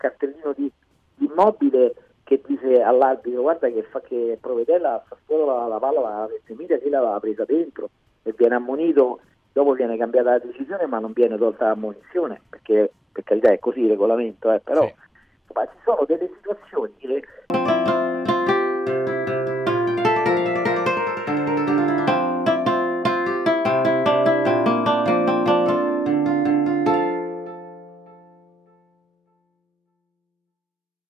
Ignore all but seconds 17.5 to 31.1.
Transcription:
17.50 18.51 F3 medium
17.50 19.34 C4 medium
17.50 18.57 F4 medium
17.65 17.94 E4 medium
17.65 18.76 D5 medium
17.86 18.25 C4 medium
17.86 18.28 F4 medium
18.25 20.05 C4 medium
18.25 19.66 F4 loud
18.46 19.88 G4 medium
18.46 19.90 G4 medium
18.87 19.26 C3 medium
19.07 19.46 E4 medium
19.27 19.72 C3 medium
19.47 20.03 E4 medium
19.67 20.92 A#2 medium
19.67 21.18 F4 medium
19.87 20.80 G5 medium
19.97 20.33 F5 medium
20.05 20.32 A4 medium
20.05 20.26 E5 medium
20.16 20.55 D5 medium
20.26 20.65 F3 medium
20.26 20.65 A#4 medium
20.26 20.45 E5 medium
20.37 21.37 F5 medium
20.46 20.72 E5 medium
20.55 20.76 D5 medium
20.65 20.92 F3 medium
20.65 21.93 A#4 medium
20.65 20.86 C5 medium
20.76 21.87 D5 medium
20.86 22.05 C5 loud
20.86 21.36 C5 medium
20.97 21.16 A#4 medium
21.07 21.27 A4 medium
21.17 21.47 A#4 medium
21.27 21.66 D3 medium
21.27 21.53 A4 medium
21.37 22.56 C5 medium
21.47 22.74 A#4 medium
21.57 22.89 A4 medium
21.67 22.11 D3 medium
21.67 23.08 G4 medium
21.78 23.29 F4 medium
21.88 22.14 E4 medium
21.98 23.66 D4 medium
22.07 23.31 F3 medium
22.07 23.65 C4 loud
22.46 22.52 E4 medium
22.46 23.58 D5 medium
22.66 23.06 C4 medium
22.66 23.05 F4 loud
23.05 24.87 C4 medium
23.05 23.52 F4 loud
23.26 24.67 G4 medium
23.46 23.84 E4 loud
23.65 24.05 C3 medium
23.65 24.46 C4 medium
23.85 24.26 E4 loud
23.85 24.25 E4 medium
24.06 24.51 C3 medium
24.06 24.86 D4 medium
24.25 25.12 E4 medium
24.25 25.74 E4 medium
24.45 25.71 A#2 medium
24.45 25.27 C4 medium
24.66 25.07 A#3 medium
24.86 25.47 D4 medium
24.86 25.79 G5 medium
25.06 25.45 F3 medium
25.06 26.92 A#3 medium
25.27 27.07 C4 medium
25.46 25.71 F3 medium
25.46 27.15 D4 medium
25.66 27.20 F4 medium
25.66 26.98 A4 medium
26.06 26.44 D3 medium
26.26 26.66 F4 medium
26.45 26.90 D3 medium
26.66 26.89 F4 medium
26.86 30.48 F3 medium
26.86 30.52 F4 medium
26.86 30.44 A4 medium
26.94 30.56 F5 medium

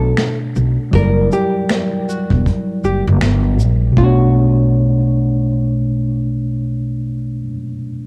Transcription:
0.00 0.12 B1 medium
0.00 0.88 B2 medium
0.00 0.89 A3 medium
0.00 0.90 D4 medium
0.00 0.38 A4 medium
0.00 0.92 C#5 medium
0.17 finger snap medium
0.17 snare loud
0.17 closed hi-hat medium
0.56 0.76 B1 medium
0.56 shaker medium
0.91 1.26 F#1 loud
0.91 3.92 F#3 medium
0.91 3.94 G3 medium
0.91 3.93 E4 medium
0.91 1.28 A#4 medium
0.91 kick loud
0.91 closed hi-hat medium
0.96 1.03 A4 soft
0.96 3.95 D5 medium
1.03 3.98 A#4 medium
1.32 2.09 G4 medium
1.32 closed hi-hat soft
1.32 shaker medium
1.69 finger snap loud
1.69 snare loud
1.69 closed hi-hat medium
2.09 2.42 F#4 medium
2.09 shaker medium
2.30 2.43 E1 medium
2.30 kick medium
2.46 kick medium
2.46 closed hi-hat medium
2.84 3.04 F#1 medium
2.84 3.05 G4 medium
2.84 shaker soft
3.07 3.20 F#1 loud
3.21 3.60 G1 medium
3.21 finger snap medium
3.21 snare loud
3.21 closed hi-hat medium
3.60 3.92 A#1 medium
3.60 shaker soft
3.92 7.39 B2 medium
3.97 7.45 B1 medium
3.97 7.44 A3 medium
3.97 6.21 F#4 medium
3.97 kick loud
4.01 7.48 D4 medium
4.06 7.53 C#5 medium

